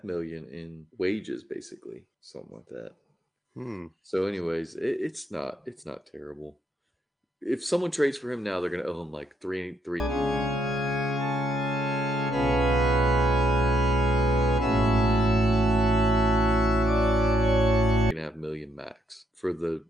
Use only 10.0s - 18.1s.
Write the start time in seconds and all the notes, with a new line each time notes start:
10.09 C#3 G#3 C#4 F4 G#4
11.19 A4
12.32 B1 B2 G#3 C#4 F4 B4
14.61 A1 A2 A3 C#4 F#4 E5
16.86 D5
17.42 C#5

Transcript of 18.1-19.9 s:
and a half million max for the